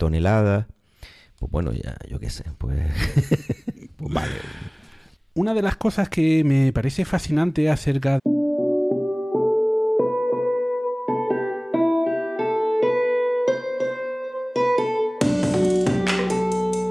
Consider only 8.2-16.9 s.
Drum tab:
CC |--------------------------------|--------------------------------|--------------------------------|--------------------------------|
HH |--------------------------------|--------------------------------|--------------------------------|--------------------------------|
CP |--------------------------------|--------------------------------|--------------------------------|--------------------------------|
SD |--------------------------------|--------------------------------|--------------------------------|--------------------------------|
BD |--------------------------------|--------------------------------|--------------------------------|--------------------------------|

CC |x-------------------------------|
HH |x---o---xxxxx---x---x---x---x---|
CP |----------------x---------------|
SD |------------------r-------------|
BD |o---o-o-----o-------------------|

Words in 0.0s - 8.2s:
toneladas, pues bueno, ya, yo qué sé, pues, pues vale. Una de las cosas que me parece fascinante acerca